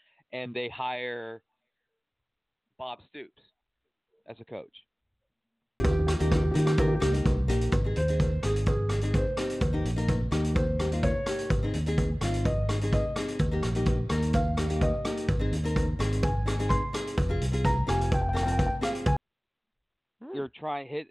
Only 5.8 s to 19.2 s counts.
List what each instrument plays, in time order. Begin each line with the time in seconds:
5.84 fingered electric bass D#2, felt piano G4, kick, closed hi-hat, cowbell
5.91 felt piano G4
5.99 felt piano G4
6.07 felt piano G4, cross-stick, closed hi-hat
6.19 fingered electric bass D#2, nylon-string guitar A#3 D#4 G4, felt piano G4, closed hi-hat
6.28 felt piano G4
6.32 kick, cross-stick, closed hi-hat, cowbell
6.36 felt piano G4
6.43 felt piano G4
6.51 nylon-string guitar A#3 D#4, felt piano G4, closed hi-hat
6.55 fingered electric bass D#3, nylon-string guitar G4, felt piano G4
6.66 felt piano G4, cross-stick, closed hi-hat
6.72 felt piano G4
6.78 nylon-string guitar A#3 D#4 A#4, felt piano G4, kick, closed hi-hat, cowbell
6.88 felt piano G4
6.94 felt piano G4
7.00 fingered electric bass C#2, nylon-string guitar A#3 D#4 G4, felt piano G4, cross-stick, closed hi-hat
7.12 nylon-string guitar A#3 D#4 G4, closed hi-hat
7.25 fingered electric bass C2, kick, closed hi-hat, cowbell
7.48 fingered electric bass A#1, nylon-string guitar A#3 D#4 G4, closed hi-hat
7.61 closed hi-hat
7.72 fingered electric bass G#1, kick, closed hi-hat, cowbell
7.84 nylon-string guitar C4 D#4 G#4
7.96 fingered electric bass D#2, felt piano C5, closed hi-hat
8.08 nylon-string guitar C4 D#4 G#4, closed hi-hat
8.20 kick, closed hi-hat, cowbell
8.43 fingered electric bass G#1, nylon-string guitar C4 D#4 G#4, felt piano G#4, cross-stick, closed hi-hat
8.56 closed hi-hat
8.66 felt piano G#4, kick, closed hi-hat, cowbell
8.89 nylon-string guitar C4 D#4 G#4, cross-stick, closed hi-hat
9.01 nylon-string guitar C4 D#4 G#4, closed hi-hat
9.14 felt piano C5, kick, closed hi-hat, cowbell
9.37 nylon-string guitar C4 D#4 G4, cross-stick, closed hi-hat
9.50 closed hi-hat
9.61 fingered electric bass D#2, kick, closed hi-hat, cowbell
9.73 nylon-string guitar A#3 D#4 G4
9.84 fingered electric bass A#1, closed hi-hat
9.96 nylon-string guitar A#3 D#4 A#4, closed hi-hat
10.08 kick, closed hi-hat, cowbell
10.31 fingered electric bass D#2, nylon-string guitar A#3 D#4 G4, cross-stick, closed hi-hat
10.44 closed hi-hat
10.55 felt piano C5, kick, closed hi-hat, cowbell
10.79 nylon-string guitar A#3 D#4 G4, cross-stick, closed hi-hat
10.92 nylon-string guitar A#3 D#4 F4, closed hi-hat
11.03 felt piano C#5, kick, closed hi-hat, cowbell
11.26 nylon-string guitar A#3 D#4 G4, cross-stick, closed hi-hat
11.39 closed hi-hat
11.50 fingered electric bass G#1, kick, closed hi-hat, cowbell
11.63 nylon-string guitar C4 D#4 G#4
11.74 fingered electric bass D#2, closed hi-hat
11.86 nylon-string guitar C4 D#4 G#4, closed hi-hat
11.98 kick, closed hi-hat, cowbell
12.21 fingered electric bass G#1, nylon-string guitar C4 D#4 F4, cross-stick, closed hi-hat
12.34 closed hi-hat
12.45 felt piano D#5, kick, closed hi-hat, cowbell
12.69 nylon-string guitar C4 D#4 G#4, cross-stick, closed hi-hat
12.81 nylon-string guitar C4 D#4 G#4, closed hi-hat
12.93 felt piano D#5, kick, closed hi-hat, cowbell
13.16 nylon-string guitar C4 D#4 G#4, cross-stick, closed hi-hat
13.28 closed hi-hat
13.39 fingered electric bass D#2, kick, closed hi-hat, cowbell
13.51 nylon-string guitar A#3 D#4 G4
13.63 fingered electric bass A#1, cross-stick, closed hi-hat
13.75 nylon-string guitar A#3 D#4 G4, closed hi-hat
13.86 kick, closed hi-hat, cowbell
14.09 fingered electric bass D#2, nylon-string guitar A#3 D#4 A#4, cross-stick, closed hi-hat
14.22 closed hi-hat
14.33 felt piano F5, kick, closed hi-hat, cowbell
14.57 nylon-string guitar A#3 D#4 G4, cross-stick, closed hi-hat
14.69 nylon-string guitar A#3 D#4 G4, closed hi-hat
14.81 felt piano D#5, kick, closed hi-hat, cowbell
15.05 nylon-string guitar A#3 D#4 G4, cross-stick, closed hi-hat
15.17 closed hi-hat
15.28 fingered electric bass G#1, kick, closed hi-hat, cowbell
15.39 nylon-string guitar C4 D#4 G#4
15.52 fingered electric bass D#2, closed hi-hat
15.64 nylon-string guitar C4 D#4 A#4, closed hi-hat
15.76 kick, closed hi-hat, cowbell
15.99 fingered electric bass G#1, nylon-string guitar C4 D#4 G#4, cross-stick, closed hi-hat
16.12 closed hi-hat
16.23 felt piano G#5, kick, closed hi-hat, cowbell
16.46 nylon-string guitar C4 D#4 G#4, cross-stick, closed hi-hat
16.59 nylon-string guitar C4 D#4 G#4, closed hi-hat
16.69 felt piano C6, kick, closed hi-hat, cowbell
16.93 nylon-string guitar C4 D#4 G#4, cross-stick, closed hi-hat
17.07 closed hi-hat
17.18 fingered electric bass F1, kick, closed hi-hat, cowbell
17.29 nylon-string guitar C4 F4 G#4
17.41 fingered electric bass C2, closed hi-hat
17.52 nylon-string guitar C4 F4 G#4, closed hi-hat
17.65 felt piano A#5, kick, closed hi-hat, cowbell
17.87 fingered electric bass F1, nylon-string guitar C4 F4 G4, felt piano G#5, cross-stick, closed hi-hat
18.01 closed hi-hat
18.12 felt piano G5, kick, closed hi-hat, cowbell
18.21 felt piano G5
18.29 felt piano G5
18.33 nylon-string guitar C4 F4 A#4, felt piano G5, cross-stick, closed hi-hat
18.43 nylon-string guitar C4 F4 A#4, felt piano G5
18.48 felt piano G5, closed hi-hat
18.58 felt piano G5, kick, closed hi-hat, cowbell
18.66 felt piano G5
18.81 nylon-string guitar C4 F4 G#4, felt piano F5, cross-stick, closed hi-hat
18.95 closed hi-hat
19.06 fingered electric bass C#2, felt piano G#5, kick, closed hi-hat, cowbell